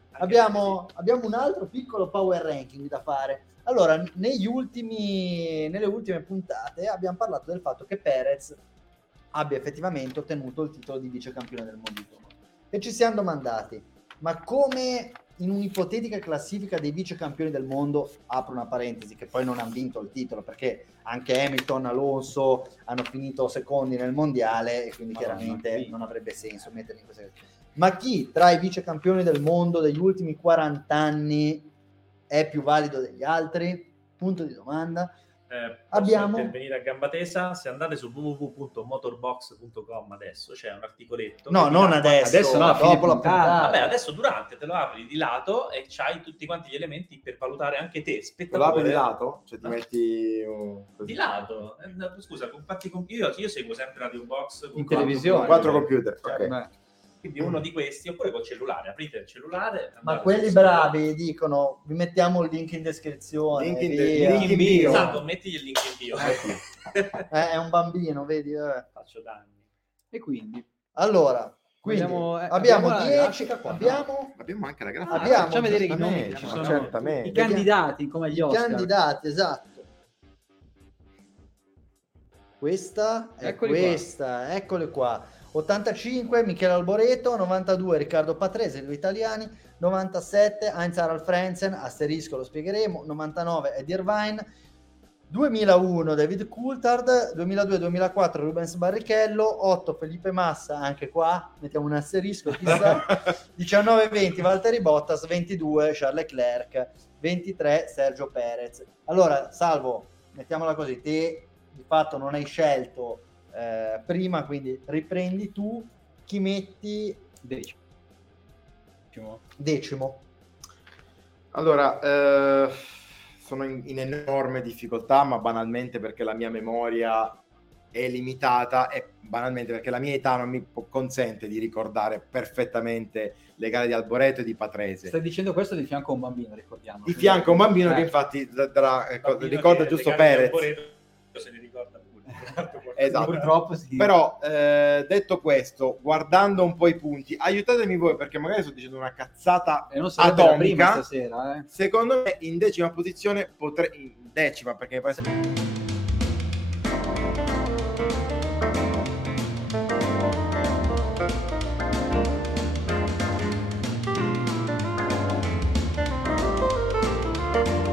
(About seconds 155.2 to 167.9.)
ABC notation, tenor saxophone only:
X:1
M:4/4
L:1/8
Q:"Swing" 1/4=189
K:Fmix
V:1 name="Tenor saxophone"
z8 | z4 z D C B, | A, B, C D E A, z2 | z4 A, B, C D |
E D C B, A, F, z E | D2 C B, D3 z | z6 z G | F2 =E D F3 z |
z3 D C E G c | B A G =E F B, z2 |]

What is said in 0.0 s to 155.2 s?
Abbiamo, abbiamo un altro piccolo power ranking da fare. Allora, negli ultimi, nelle ultime puntate abbiamo parlato del fatto che Perez abbia effettivamente ottenuto il titolo di vice campione del mondo. E ci siamo domandati, ma come in un'ipotetica classifica dei vice campioni del mondo, apro una parentesi, che poi non hanno vinto il titolo, perché anche Hamilton, Alonso hanno finito secondi nel mondiale e quindi Madonna, chiaramente sì. non avrebbe senso metterli in questa ma chi tra i vice campioni del mondo degli ultimi 40 anni è più valido degli altri? Punto di domanda. Eh, Abbiamo- posso intervenire a gamba tesa? Se andate su www.motorbox.com adesso c'è un articoletto. No, non adesso, Adesso no, a fine dopo la puntata. puntata. Vabbè, adesso durante te lo apri di lato e c'hai tutti quanti gli elementi per valutare anche te, Te lo spettatore. apri di lato? Cioè ti metti un... così. Di lato. Eh, Scusa, con io, io seguo sempre Radio Box con In quattro- televisione. Con quattro computer. Cioè, ok. Quindi uno di questi, oppure col cellulare, aprite il cellulare. Ma quelli bravi dicono vi mettiamo il link in descrizione. Link in- via. link in bio. Esatto, metti il link in bio. Eh, è un bambino, vedi? eh. Faccio danni. E quindi Allora, quindi Vogliamo- eh, abbiamo abbiamo la 10, grafica qua, abbiamo Abbiamo anche la Ah, grafica. Abbiamo, facciamo vedere i nomi ci sono certamente. i candidati come gli i Oscar. candidati, esatto. Questa è Eccoli qua. questa, eccole qua. 85 Michele Alboreto, 92 Riccardo Patrese, due italiani, 97 Heinz Harald Frenzen, asterisco lo spiegheremo, 99 Eddie Irvine, 2001 David Coulthard, 2002-2004 Rubens Barrichello, 8 Felipe Massa, anche qua mettiamo un asterisco, chissà, 19-20 Valtteri Bottas, 22 Charles Leclerc, 23 Sergio Perez. Allora, Salvo, mettiamola così, te di fatto non hai scelto eh, prima, quindi riprendi tu, chi metti Decimo. Decimo. decimo. Allora, eh, sono in, in enorme difficoltà, ma banalmente perché la mia memoria è limitata e banalmente perché la mia età non mi consente di ricordare perfettamente le gare di Alboreto e di Patrese. Stai dicendo questo di fianco a un bambino, ricordiamo. Di fianco a un bambino Eh. che infatti da- ecco, Bambino ricorda che giusto Perez. Alboreto Se li ricorda. Esatto. Purtroppo sì. Però eh, detto questo, guardando un po' i punti, aiutatemi voi perché magari sto dicendo una cazzata E non sarebbe la atomica. stasera, eh. Secondo me in decima posizione potrei in decima perché poi Sì.